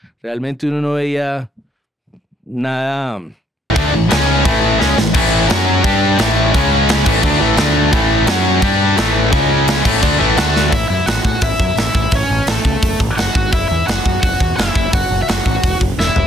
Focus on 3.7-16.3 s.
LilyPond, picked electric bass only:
\new Staff \with { instrumentName = "Picked electric bass" } { \clef bass \time 4/4 \key a \major \tempo 4 = 172 d,8 a,,8 cis,4 a,,4 cis,8 a,,8 | a,,4 fis,4 g,4 a,,4 | cis,4. a,,8 d,8 a,,8 d,4 | a,,4 fis,4 g,4 a,,4 |
cis,4. a,,8 d,8 a,,8 d,4 | a,,8 fis,8 a,,8 a,8 a,,8 fis,8 a,,8 a,,8 | a,,8 a,,8 a,,8 cis,8 fis,,8 a,,8 fis,,8 gis,,8 | fis,,8 e,8 fis,,8 fis,8 fis,,8 e,8 fis,,8 fis,,8 |
fis,,8 fis,,8 fis,,8 a,,8 e,,8 fis,,8 e,,8 e,,8 | }